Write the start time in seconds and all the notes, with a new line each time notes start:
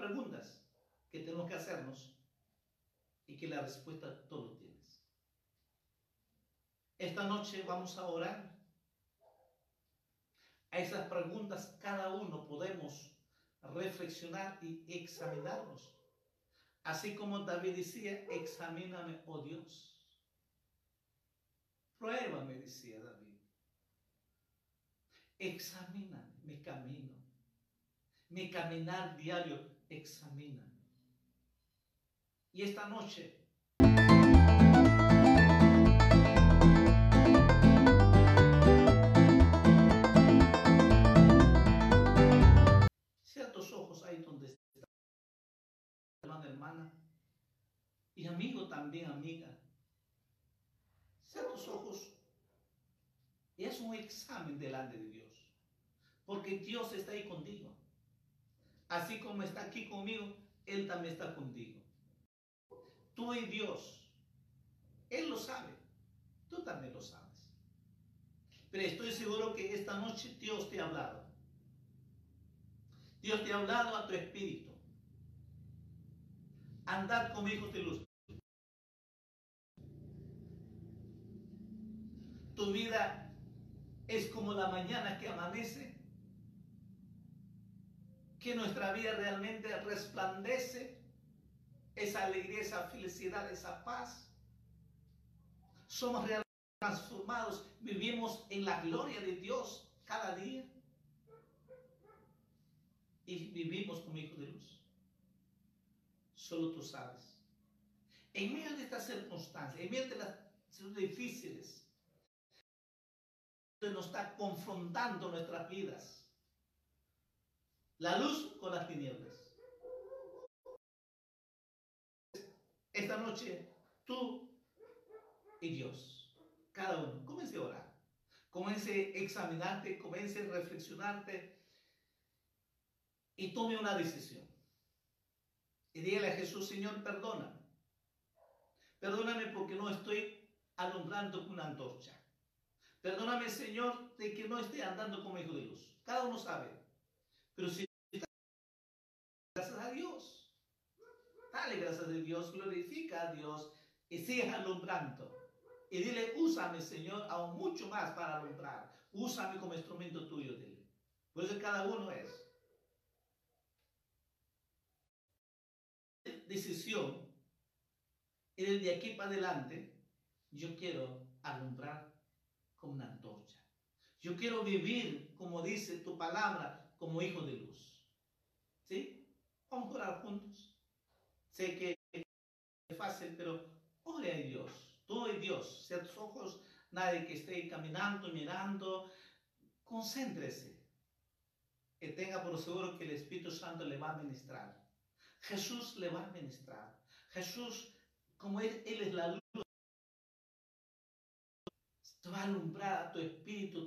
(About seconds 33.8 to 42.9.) Already playing: E4
33.82 A1 A2 A3
33.97 E4 A5
34.08 E3 A3 C4 E4 A4 C6
34.23 A3 C4 E4 A5
34.34 E2 E4 G5
34.48 A3
34.58 E3 A3 C4 E4
34.73 C4 E4 F#5
34.84 A1 A2 E4 E5
34.99 E4
35.09 E3 A3 C4 E4 A4
35.22 C4 E4
35.26 G5
35.35 E2 A3 A5
35.49 E4
35.60 E3 A3 C4 E4 A4
35.74 E4
35.85 A1 A2 A3
36.00 A4
36.11 E3 A3 C4 E4 E5
36.25 A3
36.36 E1 E2 C5
36.50 E4
36.61 E3 A3 C4 E4 C5
36.75 A4
36.86 A1 A2 A3
37.12 E3 A3 C4 E4 A4
37.25 A3 C4 E4
37.34 E1 E2 D5
37.49 C5
37.62 E3 A3 C4 E4
37.76 C4 E4 A4
37.86 G1 G2 B4
38.00 G4
38.13 D3 G3 B3 G4
38.27 A4
38.37 D2 D3 B4
38.53 D4
38.62 D3 G3 B3 D5
38.67 G4
38.78 D4
38.87 A1 A2 E5
39.03 E4
39.15 E3 A3 C4 E4 A4
39.28 C4 E4 A4
39.40 E2 E4
39.53 E4
39.64 E3 A3 C4 E4 C5
39.78 E4
39.89 A1 A2 A4
40.04 C5
40.14 E3 A3 C4 E4 E5
40.28 A3 C4 E4
40.40 E2 A4
40.54 C5
40.65 E3 A3 C4 E4 A4
40.79 C5
40.90 A1 A2 A3
41.05 D5
41.15 C2 E3 A3 C4 E4 E5
41.29 C4 E4 D5
41.40 B1 B2 C5
41.55 E4
41.66 A1 A2 A3
41.80 A4
41.91 G1 G2 B4
42.06 G4
42.16 D3 G3 B3 G4 A4
42.31 B3
42.41 C2 F#2 A4
42.56 D4
42.67 B1 G2 D5
42.81 A4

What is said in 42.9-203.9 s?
ciertos ojos ahí donde hermana, y amigo también, amiga. Cierra los ojos y es un examen delante de Dios, porque Dios está ahí contigo. Así como está aquí conmigo, Él también está contigo. Tú y Dios, Él lo sabe, tú también lo sabes. Pero estoy seguro que esta noche Dios te ha hablado. Dios te ha hablado a tu espíritu. Andad como hijos de luz. Tu vida es como la mañana que amanece, que nuestra vida realmente resplandece esa alegría, esa felicidad, esa paz. Somos realmente transformados, vivimos en la gloria de Dios cada día y vivimos como hijos de luz. Solo tú sabes. En medio de estas circunstancias, en medio de las difíciles, nos está confrontando nuestras vidas. La luz con las tinieblas. Esta noche, tú y Dios, cada uno, comience a orar. Comience a examinarte, comience a reflexionarte y tome una decisión. Y dígale a Jesús, Señor, perdóname. Perdóname porque no estoy alumbrando con una antorcha. Perdóname, Señor, de que no esté andando como hijo de luz. Cada uno sabe. Pero si gracias a Dios, dale gracias a Dios, glorifica a Dios y sigue alumbrando. Y dile, úsame, Señor, aún mucho más para alumbrar. Úsame como instrumento tuyo, dile. Por eso cada uno es. Decisión. Y desde aquí para adelante, yo quiero alumbrar como una antorcha. Yo quiero vivir, como dice tu palabra, como hijo de luz. ¿Sí? Vamos a orar juntos. Sé que es fácil, pero ore a Dios. Tú y Dios. Ciertos ojos, nadie que esté caminando, mirando. Concéntrese. Y tenga por seguro que el Espíritu Santo le va a ministrar. Jesús le va a ministrar. Jesús, como Él, él es la luz te va a alumbrar tu espíritu,